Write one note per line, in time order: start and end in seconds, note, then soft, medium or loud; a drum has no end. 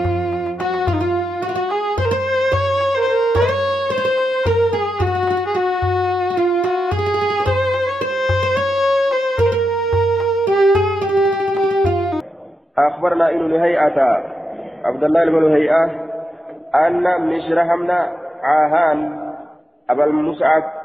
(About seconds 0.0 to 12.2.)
0.00 0.93 F2 medium
0.00 0.50 F4 medium
0.05 darbuka dum medium
0.33 darbuka tek medium
0.46 darbuka ka medium
0.58 0.87 F#4 medium
0.58 0.89 F#4 medium
0.58 darbuka tek medium
0.74 darbuka ka medium
0.86 1.00 F4 medium
0.86 0.99 F4 medium
0.86 0.95 F4 medium
0.86 darbuka dum medium
0.94 1.03 D#4 medium
1.01 1.42 F4 medium
1.01 1.43 F4 medium
1.01 1.44 F4 medium
1.15 darbuka ka soft
1.29 darbuka ka soft
1.42 1.72 F#4 medium
1.42 1.48 F#4 medium
1.42 1.73 F#4 medium
1.49 1.55 F4 medium
1.55 1.97 F#4 medium
1.70 2.00 G#4 medium
1.70 1.98 G#4 medium
1.70 darbuka tek medium
1.98 2.10 C5 medium
1.98 2.11 C5 medium
1.98 2.06 C5 medium
1.98 darbuka dum medium
2.05 2.14 A#4 medium
2.11 2.51 C5 medium
2.11 2.53 C5 medium
2.11 2.55 C5 loud
2.26 darbuka ka soft
2.52 2.96 C#5 medium
2.52 3.34 C#5 medium
2.52 2.96 C#5 loud
2.52 darbuka dum medium
2.81 darbuka tek medium
2.94 3.03 A#4 medium
2.94 2.99 C5 medium
2.94 2.98 C5 medium
3.00 3.36 C5 medium
3.00 3.10 C5 medium
3.09 3.37 A#4 medium
3.35 3.92 C#5 medium
3.35 3.41 C#5 medium
3.35 3.94 C#5 loud
3.35 darbuka dum medium
3.42 3.48 D#5 medium
3.49 3.90 C#5 medium
3.63 darbuka ka soft
3.77 darbuka ka soft
3.90 4.46 C5 medium
3.90 3.97 C5 medium
3.90 4.48 C5 loud
3.98 4.04 C#5 medium
4.05 4.46 C5 medium
4.17 darbuka tek medium
4.44 4.71 A#4 medium
4.44 4.72 A#4 medium
4.44 4.75 A#4 medium
4.44 darbuka dum medium
4.72 5.00 G#4 medium
4.72 5.01 G#4 medium
4.72 5.03 G#4 medium
4.72 darbuka ka soft
4.99 5.53 F#4 medium
4.99 5.06 F#4 medium
4.99 5.47 F#4 medium
4.99 darbuka dum medium
5.07 5.14 F#4 soft
5.15 5.22 F#4 medium
5.23 5.29 F#4 medium
5.27 5.36 F#4 medium
5.27 darbuka tek medium
5.37 5.45 F#4 medium
5.47 5.57 G#4 medium
5.53 6.06 F#4 medium
5.53 6.26 F#4 medium
5.53 6.39 F#4 medium
5.82 darbuka dum medium
6.10 darbuka ka soft
6.23 darbuka ka soft
6.30 6.37 F#4 medium
6.37 6.93 F4 medium
6.37 6.63 F4 medium
6.37 6.67 F4 medium
6.64 6.90 F#4 medium
6.64 6.94 F#4 medium
6.64 darbuka tek medium
6.91 7.48 G#4 medium
6.91 6.98 G#4 medium
6.91 7.48 G#4 loud
6.91 darbuka dum medium
6.99 7.05 G#4 medium
7.06 7.13 G#4 medium
7.14 7.20 G#4 medium
7.19 7.29 G#4 medium
7.19 darbuka ka soft
7.30 7.37 G#4 medium
7.40 7.45 C#5 medium
7.46 8.00 C5 medium
7.46 7.88 C5 medium
7.46 7.90 C5 medium
7.46 darbuka dum medium
7.74 darbuka tek medium
7.87 8.02 C#5 medium
7.87 8.04 C#5 medium
8.01 8.57 C5 loud
8.01 8.42 C5 medium
8.01 8.58 C5 loud
8.29 darbuka dum loud
8.43 8.56 C5 medium
8.55 9.10 C#5 loud
8.55 9.35 C#5 medium
8.55 9.14 C#5 loud
8.55 darbuka ka soft
8.70 darbuka ka soft
8.84 darbuka ka soft
9.11 9.36 C5 medium
9.11 9.42 C5 medium
9.11 darbuka tek medium
9.37 9.51 A#4 medium
9.37 9.47 A#4 medium
9.37 darbuka dum medium
9.46 9.56 C5 medium
9.52 10.44 A#4 medium
9.52 10.48 A#4 medium
9.66 darbuka ka soft
9.93 darbuka dum medium
10.20 darbuka tek medium
10.47 10.73 G4 medium
10.47 10.77 G4 loud
10.75 11.01 G#4 medium
10.75 10.96 G#4 medium
10.75 darbuka dum medium
10.96 11.04 G#4 medium
11.01 11.08 G4 medium
11.01 11.57 G4 loud
11.09 11.16 G4 medium
11.17 11.24 G4 medium
11.25 11.31 G4 medium
11.32 11.39 G4 medium
11.40 11.46 G4 soft
11.47 11.53 G4 medium
11.55 11.62 G4 soft
11.55 11.86 G4 medium
11.55 darbuka tek medium
11.63 11.69 G4 medium
11.71 11.78 G4 medium
11.84 12.14 F4 medium
11.84 12.20 F4 medium
11.84 darbuka dum medium
12.12 12.20 D#4 medium
12.12 darbuka ka soft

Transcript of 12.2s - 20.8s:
أخبرنا ابن لهيئة. عبد الله بن لهيئة. أن مشرح من عاهان أبا المسعد